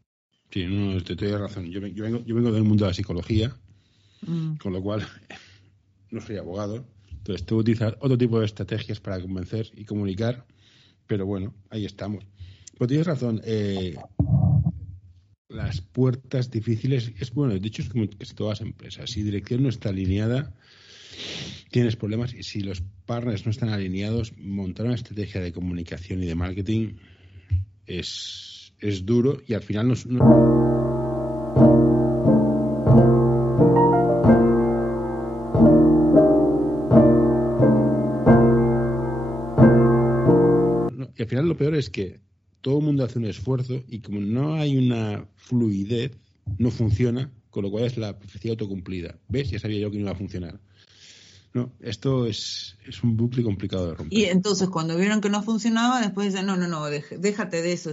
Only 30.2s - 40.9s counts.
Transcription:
30.20 31.55 C2 soft
30.20 31.56 C3 soft
30.25 31.57 A#3 soft
30.25 31.58 D#4 soft
30.25 31.59 F4 soft
30.31 31.60 D5 soft
31.56 32.85 C2 soft
31.56 32.23 C3 soft
31.56 32.90 A#3 soft
31.56 32.93 D#4 soft
31.61 32.94 F4 soft
31.61 32.94 D5 soft
32.24 32.88 C3 soft
32.24 32.93 A3 soft
32.24 32.93 D4 soft
32.24 32.94 C5 soft
32.87 34.23 C2 soft
32.87 33.56 C3 soft
32.92 34.25 A#3 soft
32.92 34.26 F4 soft
32.98 34.27 C5 soft
33.58 34.23 C3 soft
33.58 34.26 F3 soft
33.58 34.26 D4 soft
33.58 34.27 A#4 soft
33.76 33.99 A#5 soft
33.93 34.18 F5 soft
34.09 34.33 D5 soft
34.24 35.53 C2 soft
34.24 35.55 C3 soft
34.24 35.57 A#3 soft
34.24 35.61 F4 soft
34.29 35.61 C5 soft
35.55 36.89 C2 soft
35.55 36.91 C3 soft
35.59 36.94 D#3 soft
35.59 36.92 A#3 soft
35.63 36.13 F4 soft
35.63 36.95 D5 soft
36.13 36.92 D3 soft
36.13 36.92 C4 soft
36.13 36.93 F4 soft
36.13 36.93 G4 soft
36.13 36.94 D#5 soft
36.91 38.25 C2 soft
36.91 37.57 C3 soft
36.91 38.25 A#3 soft
36.91 38.28 D#4 soft
36.95 38.26 F4 soft
36.95 38.29 D5 medium
37.59 38.25 C3 soft
37.59 38.27 A3 soft
37.59 38.28 D4 soft
37.59 38.26 C5 soft
38.26 39.56 C2 soft
38.26 39.57 C3 soft
38.26 39.59 A#3 soft
38.26 39.60 F4 soft
38.26 39.61 C5 medium
39.58 40.89 C2 soft
39.58 40.24 C3 soft
39.58 40.89 A#3 soft
39.58 40.89 F4 soft
39.63 40.89 C5 medium
40.25 40.89 C3 soft
40.25 40.89 F3 soft
40.25 40.89 D4 soft
40.25 40.89 A#4 soft

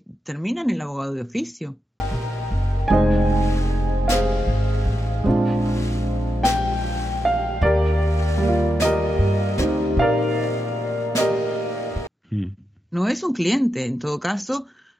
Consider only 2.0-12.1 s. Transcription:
2.00 2.89 A#3 soft
2.00 2.89 C4 soft
2.00 2.90 D#4 soft
2.00 2.92 F4 soft
2.00 2.91 A#4 soft
2.00 2.91 D#5 soft
2.00 2.93 G5 medium
2.00 2.91 A#5 medium
2.11 2.48 A#1 soft
2.51 2.87 F#1 soft
2.88 4.43 F1 medium
2.88 5.22 G#3 soft
2.88 5.24 C4 soft
2.88 5.26 D#4 soft
2.88 4.10 G#4 soft
2.88 4.10 G#5 medium
2.88 brush sweep soft
2.93 4.10 C5 soft
2.93 5.23 D#5 soft
4.08 5.24 G#4 soft
4.08 5.23 C5 soft
4.08 5.22 F5 soft
4.08 brush sweep soft
4.08 snare soft
4.08 hi-hat pedal soft
4.47 4.83 G#1 soft
4.86 5.22 A1 medium
5.24 7.58 A#1 medium
5.24 7.61 G#3 soft
5.24 7.62 C4 soft
5.24 7.62 D4 soft
5.24 brush sweep soft
5.29 7.63 F4 soft
6.43 7.20 G5 medium
6.43 brush sweep soft
6.43 snare soft
6.43 hi-hat pedal soft
7.25 7.63 F5 medium
7.61 9.15 D#2 medium
7.61 8.83 G4 soft
7.61 8.83 A#4 soft
7.61 8.83 D5 medium
7.61 brush sweep soft
8.38 12.07 G3 soft
8.38 12.07 A#3 soft
8.49 12.07 F4 soft
8.80 9.95 D#5 medium
8.80 brush sweep soft
8.80 snare soft
8.80 hi-hat pedal soft
8.84 9.60 G4 soft
8.84 10.00 A#4 medium
9.19 9.55 G2 soft
9.58 9.95 D2 medium
9.58 12.07 C4 soft
9.58 12.07 D#4 soft
9.58 11.18 G4 soft
9.58 snare soft
9.97 11.91 A#2 medium
9.97 11.20 F5 medium
9.97 brush sweep soft
10.02 11.18 A#4 soft
10.02 12.07 D5 medium
11.15 12.07 D#5 medium
11.15 brush sweep soft
11.15 snare soft
11.15 hi-hat pedal soft
11.19 12.07 G4 soft
11.19 12.07 A#4 soft
11.96 muted upright bass stroke soft

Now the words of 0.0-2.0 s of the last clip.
termina en el abogado de oficio.